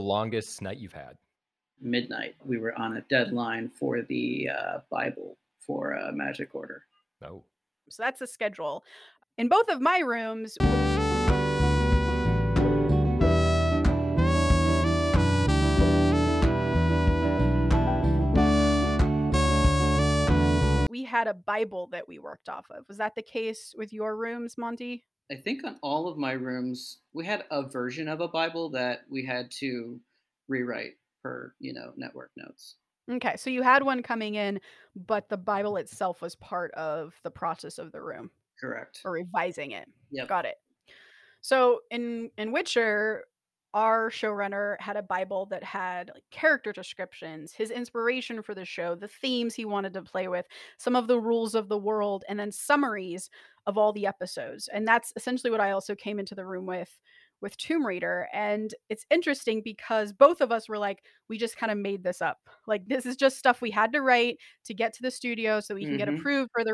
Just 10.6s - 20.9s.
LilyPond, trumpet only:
\new Staff \with { instrumentName = "Trumpet" } { \time 4/4 \key e \dorian \tempo 4 = 93 g'8 a'8 b'2~ b'8 r8 | e''4 r8 cis''4 d''8 b'8 g'8~ | g'8 a'8 b'2~ b'8 r8 | d''4 r8 cis''4 d''8 b'4 | }